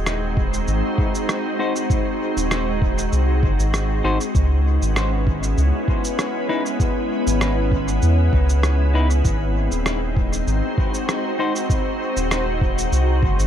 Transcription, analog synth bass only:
0.00 0.65 D#1 medium
0.68 0.82 G#1 loud
2.37 3.10 D#1 medium
3.12 3.44 C2 medium
3.43 3.57 F#1 medium
3.59 4.02 G#1 medium
4.04 4.19 G#1 medium
4.35 4.79 C#2 medium
4.82 5.55 G#1 medium
5.58 5.72 C#2 loud
7.27 8.00 G#1 medium
8.02 8.30 E2 medium
8.33 9.22 C#2 medium
9.25 9.69 G#1 loud
9.72 10.45 D#1 medium
10.47 10.62 G#1 loud
12.17 12.89 D#1 medium
12.92 13.24 C2 medium
13.23 13.37 F#1 medium
13.39 13.46 G#1 medium

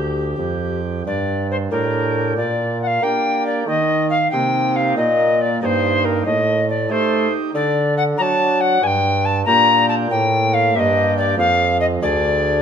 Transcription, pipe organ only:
0.00 0.34 D2 soft
0.00 1.02 G4 soft
0.38 1.03 F2 soft
1.06 1.68 G2 soft
1.72 2.33 A2 soft
1.72 2.33 D4 soft
1.72 2.33 G4 soft
2.38 2.99 A#2 medium
3.02 3.63 A#3 soft
3.02 3.63 D4 soft
3.02 3.64 G4 soft
3.69 4.29 D#3 medium
4.33 4.94 C3 soft
4.33 4.94 A#3 soft
4.33 4.94 D#4 soft
4.33 4.94 G4 soft
4.98 5.58 A#2 medium
4.98 5.60 A#3 soft
5.62 6.23 G2 medium
5.62 6.23 A#3 soft
5.62 6.23 D#4 soft
5.62 6.23 G4 soft
6.26 6.87 A2 medium
6.90 7.28 A3 medium
6.90 7.50 D#4 soft
6.90 7.51 G4 soft
7.53 8.14 D3 medium
8.18 8.79 F#3 medium
8.18 8.79 D4 soft
8.18 8.79 F#4 medium
8.83 9.43 G2 medium
9.46 10.07 A#2 medium
9.46 10.07 A#3 soft
9.46 10.07 D4 medium
9.46 10.08 G4 medium
10.10 10.71 A2 medium
10.10 10.73 A#3 medium
10.75 11.35 G2 medium
10.75 11.35 A#3 medium
10.75 11.35 D4 medium
10.75 11.35 G4 medium
11.38 11.98 F2 medium
12.02 12.62 D2 medium
12.02 12.62 D4 medium
12.02 12.62 G#4 medium

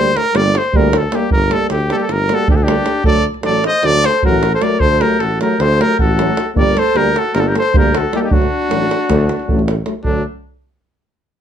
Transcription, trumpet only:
0.00 0.18 C5 loud
0.17 0.38 A#4 loud
0.36 0.59 D5 loud
0.57 0.78 C5 loud
0.76 0.99 A#4 medium
0.97 1.17 A4 medium
1.15 1.32 G4 medium
1.32 1.54 A#4 loud
1.53 1.69 A4 loud
1.70 1.93 G4 medium
1.92 2.04 G4 medium
1.92 1.96 A4 loud
2.02 2.14 A4 medium
2.12 2.36 A#4 loud
2.34 2.50 A4 loud
2.51 2.57 G4 medium
2.56 2.65 A4 medium
2.63 3.05 G4 loud
3.06 3.25 D5 loud
3.45 3.64 D5 loud
3.66 3.87 D#5 loud
3.86 4.07 D5 loud
4.06 4.24 C5 loud
4.26 4.52 A#4 medium
4.54 4.64 C5 medium
4.62 4.81 D5 medium
4.80 5.03 C5 loud
5.01 5.22 A#4 loud
5.20 5.41 A4 loud
5.41 5.62 A#4 loud
5.61 5.83 C5 loud
5.81 5.99 A#4 loud
6.00 6.52 A4 loud
6.57 6.80 D5 loud
6.79 6.98 C5 loud
6.97 7.20 A#4 loud
7.19 7.36 A4 loud
7.34 7.41 A#4 loud
7.40 7.50 A4 medium
7.48 7.57 A#4 medium
7.58 7.74 C5 loud
7.79 7.98 A#4 medium
7.97 8.17 A4 medium
8.16 8.20 G4 medium
8.16 8.26 A4 medium
8.25 8.34 G4 medium
8.32 9.69 F#4 loud
10.04 10.24 D4 medium

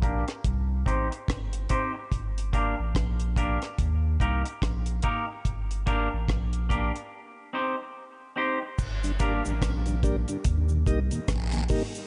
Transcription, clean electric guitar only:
0.02 0.23 A#3 medium
0.02 0.23 D4 medium
0.02 0.24 G4 medium
0.02 0.24 A#4 medium
0.86 1.07 C4 medium
0.86 1.07 D#4 medium
0.86 1.08 G4 medium
0.86 1.08 C5 medium
1.12 muted clean electric guitar stroke medium
1.70 1.90 C4 medium
1.70 1.91 D#4 medium
1.70 1.91 G4 medium
1.70 1.91 C5 medium
1.94 muted clean electric guitar stroke soft
2.53 2.74 A#3 medium
2.53 2.74 D4 medium
2.53 2.74 G4 medium
2.53 2.75 A#4 medium
3.36 3.57 A#3 medium
3.36 3.58 D4 medium
3.36 3.58 G4 medium
3.36 3.58 A#4 medium
4.20 4.41 A#3 medium
4.20 4.41 D#4 medium
4.20 4.42 G4 medium
4.20 4.42 A#4 medium
4.45 muted clean electric guitar stroke soft
5.03 5.24 A#3 medium
5.03 5.24 D#4 medium
5.03 5.25 G4 medium
5.03 5.25 A#4 medium
5.86 6.07 A#3 medium
5.86 6.08 D4 medium
5.86 6.08 G4 medium
5.86 6.08 A#4 loud
6.69 6.91 A#3 medium
6.69 6.91 D4 medium
6.69 6.91 G4 medium
6.69 6.92 A#4 medium
7.53 7.74 C4 medium
7.53 7.75 D#4 medium
7.53 7.75 G4 medium
7.53 7.75 C5 medium
8.36 8.57 C4 medium
8.36 8.58 D#4 medium
8.36 8.58 G4 medium
8.36 8.58 C5 medium
8.62 muted clean electric guitar stroke soft
9.20 9.41 A#3 medium
9.20 9.41 D4 medium
9.20 9.41 G4 medium
9.20 9.42 A#4 medium

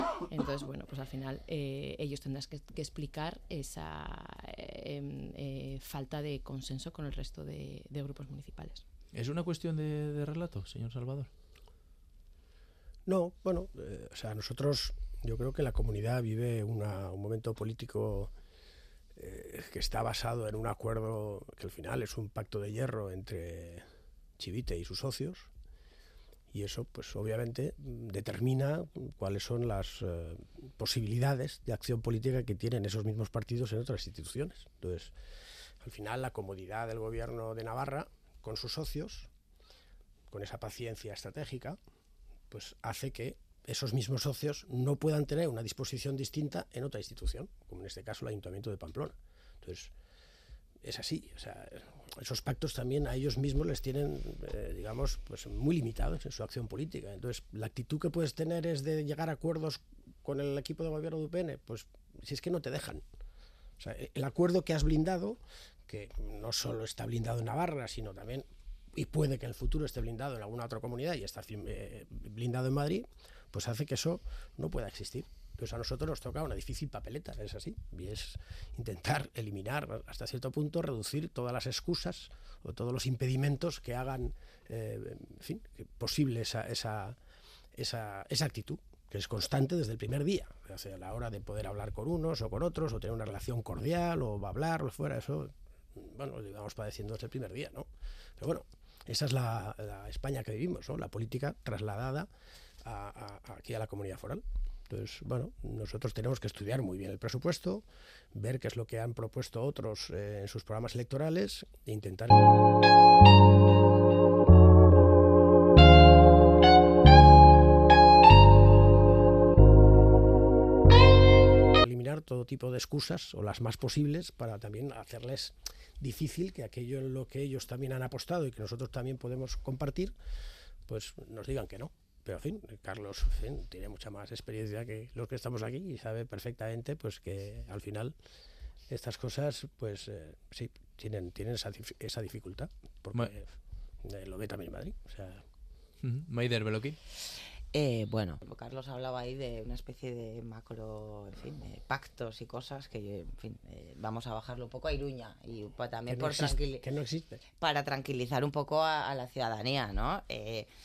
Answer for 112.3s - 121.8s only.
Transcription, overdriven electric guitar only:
112.30 112.82 G#5 medium
112.83 113.24 G#5 medium
113.26 113.37 A#5 medium
115.78 116.57 F5 medium
116.64 116.75 F#5 medium
117.07 117.89 G#5 medium
117.90 118.22 G#5 medium
118.24 118.30 A5 medium
118.31 118.42 A#5 medium
120.91 121.75 C5 medium
121.76 121.84 D#5 medium

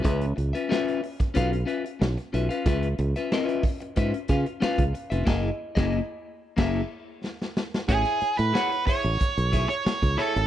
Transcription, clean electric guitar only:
0.03 0.25 C#4 medium
0.03 0.25 F4 medium
0.03 0.25 B4 medium
0.03 0.26 E5 medium
0.36 muted clean electric guitar stroke soft
0.53 0.68 C#4 medium
0.53 0.69 F4 medium
0.53 0.69 B4 medium
0.53 0.69 E5 medium
0.69 1.00 C#4 loud
0.69 1.00 F4 loud
0.69 1.00 B4 loud
0.69 1.01 E5 loud
1.02 muted clean electric guitar stroke soft
1.20 muted clean electric guitar stroke soft
1.34 1.56 C#4 medium
1.34 1.52 F4 medium
1.34 1.51 B4 medium
1.34 1.52 F5 loud
1.52 muted clean electric guitar stroke medium
1.66 1.84 C#4 medium
1.66 1.84 F4 medium
1.66 1.83 B4 medium
1.66 1.83 E5 medium
1.85 muted clean electric guitar stroke soft
2.00 muted clean electric guitar stroke medium
2.18 muted clean electric guitar stroke medium
2.33 2.50 C#4 medium
2.33 2.50 F4 medium
2.33 2.49 B4 medium
2.33 2.49 E5 medium
2.49 2.65 C#4 medium
2.49 2.65 F4 medium
2.49 2.65 B4 medium
2.49 2.65 F5 medium
2.66 2.87 C#4 medium
2.66 2.87 F4 medium
2.66 2.87 B4 medium
2.66 2.88 E5 medium
2.99 muted clean electric guitar stroke soft
3.16 3.31 C#4 medium
3.16 3.31 F4 medium
3.16 3.31 B4 medium
3.16 3.31 E5 medium
3.32 3.44 C4 loud
3.32 3.44 E4 loud
3.32 3.45 A#4 loud
3.32 3.45 D#5 loud
3.44 3.62 C#4 loud
3.44 3.62 F4 loud
3.44 3.63 B4 loud
3.44 3.63 E5 loud
3.64 muted clean electric guitar stroke soft
3.80 muted clean electric guitar stroke medium
3.96 4.18 C#4 medium
3.96 4.14 F4 medium
3.96 4.14 B4 medium
3.96 4.13 E5 loud
4.14 muted clean electric guitar stroke soft
4.29 4.46 C#4 medium
4.29 4.46 F4 medium
4.29 4.46 B4 medium
4.29 4.46 F5 medium
4.47 muted clean electric guitar stroke soft
4.60 4.82 C#4 medium
4.60 4.83 F4 medium
4.60 4.83 B4 loud
4.60 4.83 F5 loud
4.93 muted clean electric guitar stroke soft
5.10 5.25 C#4 medium
5.10 5.26 F4 medium
5.10 5.27 B4 medium
5.10 5.26 E5 medium
5.25 5.49 A#3 medium
5.25 5.49 E4 loud
5.25 5.50 G#4 loud
5.25 5.50 D#5 medium
5.75 5.99 A#3 loud
5.75 5.99 E4 loud
5.75 5.99 G#4 loud
5.75 5.98 D#5 loud
6.57 6.80 A#3 loud
6.57 6.80 E4 loud
6.57 6.81 G#4 loud
6.57 6.81 E5 loud
7.88 8.19 E4 medium
7.88 8.19 G#4 medium
7.88 8.19 C#5 medium
7.88 8.20 E5 medium
8.39 muted clean electric guitar stroke soft
8.53 8.75 E4 medium
8.53 8.72 G#4 medium
8.53 8.71 C#5 medium
8.53 8.71 F#5 loud
8.71 muted clean electric guitar stroke soft
8.87 9.04 E4 medium
8.87 9.04 G#4 medium
8.87 9.03 C#5 medium
8.87 9.03 E5 medium
9.04 muted clean electric guitar stroke soft
9.19 muted clean electric guitar stroke soft
9.52 9.69 E4 medium
9.52 9.69 G#4 medium
9.52 9.69 C#5 medium
9.52 9.68 E5 medium
9.69 muted clean electric guitar stroke soft
9.85 muted clean electric guitar stroke soft
10.02 muted clean electric guitar stroke soft
10.17 10.39 E4 medium
10.17 10.36 G#4 medium
10.17 10.35 C#5 medium
10.17 10.34 E5 medium
10.35 muted clean electric guitar stroke soft

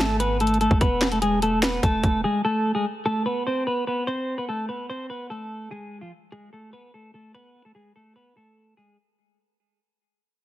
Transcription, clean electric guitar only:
0.00 0.19 A3 medium
0.00 0.18 A4 medium
0.20 0.39 B3 medium
0.20 0.39 B4 medium
0.41 0.60 A3 medium
0.41 0.59 A4 medium
0.61 0.80 A3 medium
0.61 0.80 A4 medium
0.81 1.10 B3 medium
0.81 1.10 B4 loud
1.12 1.22 A3 medium
1.12 1.21 A4 medium
1.22 1.41 G#3 medium
1.22 1.41 G#4 medium
1.43 1.62 A3 medium
1.43 1.61 A4 medium
1.63 1.82 B3 medium
1.63 1.81 B4 medium
1.84 2.22 A3 medium
1.84 2.22 A4 medium
2.24 2.43 G#3 medium
2.24 2.43 G#4 medium
2.45 2.74 A3 medium
2.45 2.73 A4 loud
2.75 2.85 G#3 medium
2.75 2.84 G#4 medium
3.06 3.25 A3 medium
3.06 3.24 A4 medium
3.26 3.45 B3 medium
3.26 3.45 B4 medium
3.47 3.66 C4 medium
3.47 3.65 C5 medium
3.67 3.86 B3 medium
3.67 3.86 B4 medium
3.87 4.06 B3 medium
3.87 4.06 B4 medium
4.07 4.37 C4 medium
4.07 4.36 C5 loud
4.38 4.48 B3 medium
4.38 4.47 B4 medium
4.49 4.68 A3 medium
4.49 4.67 A4 medium
4.69 4.88 B3 medium
4.69 4.88 B4 medium
4.90 5.09 C4 medium
4.90 5.08 C5 medium
5.10 5.29 B3 medium
5.10 5.29 B4 medium
5.30 5.69 A3 medium
5.30 5.68 A4 medium
5.71 6.00 G#3 medium
5.71 6.00 G#4 medium
6.01 6.11 F3 medium
6.01 6.11 F4 medium
6.32 6.51 G#3 medium
6.32 6.51 G#4 medium
6.53 6.72 A3 medium
6.53 6.71 A4 medium
6.73 6.92 B3 medium
6.73 6.92 B4 medium
6.94 7.13 A3 medium
6.94 7.13 A4 medium
7.14 7.33 A3 medium
7.14 7.33 A4 medium
7.35 7.64 B3 medium
7.35 7.63 B4 loud
7.65 7.75 A3 medium
7.65 7.74 A4 medium
7.75 7.94 G#3 medium
7.75 7.94 G#4 medium
7.96 8.15 A3 medium
7.96 8.14 A4 medium
8.16 8.35 B3 medium
8.16 8.35 B4 medium
8.37 8.75 A3 medium
8.37 8.75 A4 medium
8.77 8.96 G#3 medium
8.77 8.96 G#4 medium

